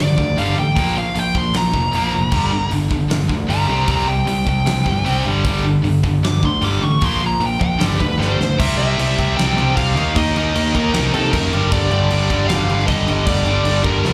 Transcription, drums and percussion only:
0.18 kick medium
0.38 open hi-hat medium
0.77 kick loud
0.77 open hi-hat medium
0.87 snare soft
1.16 open hi-hat medium
1.35 kick medium
1.54 snare loud
1.54 open hi-hat medium
1.74 kick medium
1.93 open hi-hat medium
2.32 kick loud
2.32 crash loud
2.71 open hi-hat medium
2.91 kick medium
3.10 snare loud
3.10 open hi-hat medium
3.29 kick medium
3.50 open hi-hat medium
3.88 kick loud
3.88 open hi-hat medium
3.99 snare soft
4.27 open hi-hat medium
4.47 kick medium
4.66 snare loud
4.66 open hi-hat medium
4.86 kick medium
5.06 open hi-hat medium
5.45 kick loud
5.45 open hi-hat medium
5.57 snare soft
5.85 open hi-hat medium
6.04 kick medium
6.24 snare loud
6.24 open hi-hat medium
6.43 kick medium
6.62 open hi-hat medium
7.01 kick loud
7.01 open hi-hat medium
7.13 snare soft
7.41 open hi-hat medium
7.61 kick medium
7.80 snare loud
7.80 open hi-hat medium
8.00 kick medium
8.21 snare medium
8.41 snare medium
8.60 kick loud
8.60 crash loud
8.60 crash medium
8.80 crash medium
8.99 crash loud
9.19 kick medium
9.19 crash medium
9.39 snare loud
9.39 crash medium
9.58 crash medium
9.77 kick loud
9.77 crash loud
9.97 crash medium
10.16 kick loud
10.16 crash loud
10.36 crash medium
10.56 crash loud
10.75 kick medium
10.75 crash medium
10.94 snare loud
10.94 crash medium
11.14 crash medium
11.24 snare soft
11.33 kick medium
11.33 crash loud
11.53 crash medium
11.72 kick loud
11.72 crash medium
11.91 crash medium
12.10 crash medium
12.30 kick medium
12.30 crash medium
12.49 snare loud
12.49 crash loud
12.69 crash medium
12.79 snare soft
12.88 kick loud
12.88 crash medium
13.08 crash medium
13.27 kick loud
13.27 crash loud
13.46 crash medium
13.65 crash loud
13.84 kick loud
13.84 crash medium
14.05 snare medium

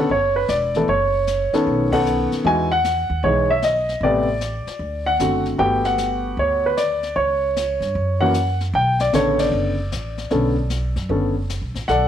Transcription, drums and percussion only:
0.09 brush sweep soft
0.48 snare medium
0.48 hi-hat pedal soft
0.75 snare soft
0.88 brush sweep soft
1.27 snare medium
1.27 hi-hat pedal medium
1.53 snare soft
1.66 brush sweep soft
1.92 kick medium
1.92 ride medium
2.06 hi-hat pedal soft
2.32 snare soft
2.46 brush sweep soft
2.84 snare medium
2.84 hi-hat pedal soft
3.23 brush sweep soft
3.62 snare medium
3.62 hi-hat pedal soft
3.89 snare soft
4.03 brush sweep soft
4.41 snare soft
4.41 hi-hat pedal soft
4.67 snare soft
4.80 brush sweep soft
5.20 snare soft
5.20 hi-hat pedal medium
5.45 snare soft
5.59 brush sweep soft
5.85 snare soft
5.98 snare soft
5.98 hi-hat pedal soft
6.37 brush sweep soft
6.77 snare medium
6.77 hi-hat pedal soft
7.03 snare soft
7.17 brush sweep soft
7.57 snare medium
7.57 hi-hat pedal soft
7.82 snare soft
7.96 brush sweep soft
8.34 snare soft
8.34 hi-hat pedal medium
8.61 snare soft
8.75 brush sweep soft
9.00 snare soft
9.13 snare medium
9.13 hi-hat pedal soft
9.39 snare medium
9.39 ride medium
9.53 brush sweep soft
9.92 snare medium
9.92 hi-hat pedal medium
10.18 snare soft
10.30 brush sweep soft
10.30 snare soft
10.57 kick soft
10.70 snare soft
10.70 hi-hat pedal soft
10.96 snare soft
11.10 brush sweep soft
11.50 snare soft
11.50 hi-hat pedal medium
11.75 snare soft
11.89 brush sweep soft
11.89 snare soft

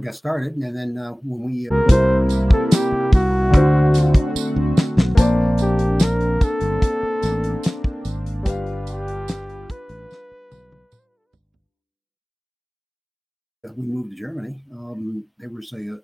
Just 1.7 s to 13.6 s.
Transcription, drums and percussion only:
1.89 kick loud
1.89 closed hi-hat loud
1.89 tambourine medium
2.29 closed hi-hat medium
2.29 tambourine soft
2.51 kick loud
2.71 snare loud
2.71 closed hi-hat loud
2.71 tambourine medium
3.12 kick loud
3.12 open hi-hat soft
3.12 tambourine soft
3.54 kick medium
3.54 closed hi-hat medium
3.94 snare soft
3.94 closed hi-hat medium
3.94 tambourine medium
4.14 kick loud
4.14 closed hi-hat medium
4.36 tambourine medium
4.77 snare loud
4.77 tambourine medium
4.98 snare loud
5.17 kick loud
5.17 closed hi-hat loud
5.17 tambourine medium
5.58 closed hi-hat medium
5.58 tambourine soft
5.79 closed hi-hat medium
6.00 snare loud
6.00 closed hi-hat medium
6.00 tambourine medium
6.21 closed hi-hat soft
6.41 kick loud
6.41 closed hi-hat medium
6.41 tambourine soft
6.61 closed hi-hat medium
6.82 kick medium
6.82 closed hi-hat medium
6.82 tambourine soft
7.22 snare soft
7.22 closed hi-hat medium
7.22 tambourine soft
7.44 closed hi-hat medium
7.63 snare loud
7.63 closed hi-hat medium
7.63 tambourine medium
7.84 kick medium
8.05 closed hi-hat medium
8.05 tambourine soft
8.26 closed hi-hat medium
8.46 kick loud
8.46 closed hi-hat loud
8.46 tambourine soft
8.66 closed hi-hat soft
8.87 closed hi-hat medium
8.87 tambourine soft
9.08 closed hi-hat medium
9.28 snare loud
9.28 closed hi-hat loud
9.28 tambourine medium
9.49 closed hi-hat soft
9.70 kick medium
9.70 closed hi-hat medium
9.89 closed hi-hat medium
10.11 snare medium
10.11 tambourine soft
10.52 high tom medium
10.52 tambourine soft
10.72 high tom medium
10.92 mid tom medium
10.92 tambourine medium
11.33 floor tom loud
11.33 tambourine soft
11.54 floor tom medium

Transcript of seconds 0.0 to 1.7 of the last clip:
got started. And then uh, when we